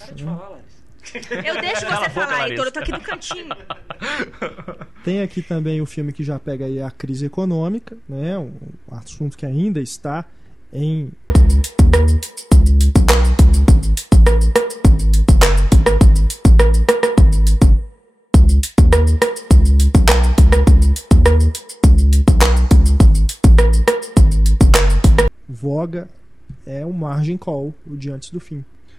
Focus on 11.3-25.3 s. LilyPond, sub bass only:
\new Staff \with { instrumentName = "Sub bass" } { \clef bass \time 4/4 \key b \mixolydian \tempo 4 = 103 cis,8 r16 dis,8. r8 cis,8. b,,8. cis,8 | gis,,8 r16 a,,8. r8 gis,,8. fis,,8. gis,,8 | gis,,8 r16 a,,8. r8 gis,,8. fis,,16 r4 | cis,8 r16 dis,8. r8 cis,8. b,,8. cis,8 |
cis,8 r16 dis,8. r8 cis,8. b,,8. cis,8 | gis,,8 r16 a,,8. r8 gis,,8. fis,,8. gis,,8 | }